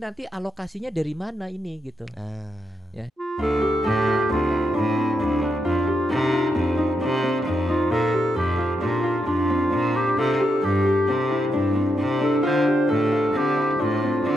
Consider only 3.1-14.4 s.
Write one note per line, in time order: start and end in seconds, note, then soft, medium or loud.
3.19 3.39 F4 medium
3.38 3.57 D2 medium
3.38 4.07 F4 medium
3.38 3.88 A4 medium
3.61 5.87 G4 medium
3.84 4.22 A2 medium
3.84 4.31 G4 medium
3.84 6.04 A4 medium
4.07 4.57 F4 soft
4.29 4.67 D2 medium
4.29 4.96 C4 medium
4.29 4.73 F4 medium
4.51 5.71 E4 medium
4.74 5.12 A2 medium
4.74 5.19 D4 medium
4.74 5.39 E4 medium
4.97 6.54 C4 soft
5.20 5.57 D2 medium
5.20 5.41 D4 soft
5.42 6.83 D4 medium
5.42 5.67 D4 medium
5.65 5.84 F2 medium
5.65 6.32 F4 medium
5.65 6.12 F4 medium
5.87 8.13 G4 medium
6.10 6.47 C3 medium
6.10 7.01 D#4 medium
6.10 8.29 A4 medium
6.33 7.91 F4 medium
6.55 6.93 F2 medium
6.55 7.22 C4 medium
6.77 7.07 D#4 medium
7.00 7.38 C3 medium
7.00 7.53 D4 medium
7.23 9.50 C4 medium
7.45 7.83 F2 medium
7.45 7.69 D#4 medium
7.69 8.87 D#4 medium
7.69 7.93 F4 medium
7.90 8.09 A#2 medium
7.90 8.58 F4 medium
7.90 8.37 A4 medium
8.14 10.40 G4 medium
8.35 8.73 F2 medium
8.35 8.75 G4 medium
8.35 10.56 A4 medium
8.58 9.03 F4 medium
8.75 8.84 G4 soft
8.81 9.18 A#2 medium
8.81 9.26 D4 medium
8.81 9.26 F4 medium
9.04 10.18 F4 medium
9.26 9.64 F2 medium
9.26 9.72 D4 medium
9.26 9.98 F4 medium
9.50 11.08 C4 medium
9.71 10.09 A#2 medium
9.71 9.95 D4 medium
9.95 11.53 D4 medium
9.95 10.20 G4 medium
10.17 10.36 C3 medium
10.17 11.37 F4 medium
10.17 10.66 A4 medium
10.41 10.85 G4 medium
10.62 11.00 G2 medium
10.62 11.54 G4 medium
10.62 12.82 A4 medium
10.86 12.66 G4 medium
11.07 11.45 C3 medium
11.07 11.75 C4 medium
11.31 12.49 E4 medium
11.52 11.90 G2 medium
11.52 11.97 D4 medium
11.75 13.35 C4 medium
11.98 12.35 C3 medium
11.98 12.20 D4 soft
12.21 13.79 D4 medium
12.21 12.43 A4 medium
12.43 12.62 D3 medium
12.43 13.11 F4 medium
12.43 12.91 C5 medium
12.67 14.36 G4 medium
12.88 13.26 A2 medium
12.88 14.36 A4 medium
12.88 13.38 A4 medium
13.12 13.63 F4 medium
13.33 13.71 D3 medium
13.33 14.03 C4 medium
13.33 13.82 G4 medium
13.57 14.36 E4 medium
13.79 14.16 A2 medium
13.79 14.25 D4 medium
13.79 14.36 F4 medium
14.03 14.36 C4 soft
14.25 14.36 D3 medium
14.25 14.36 D4 medium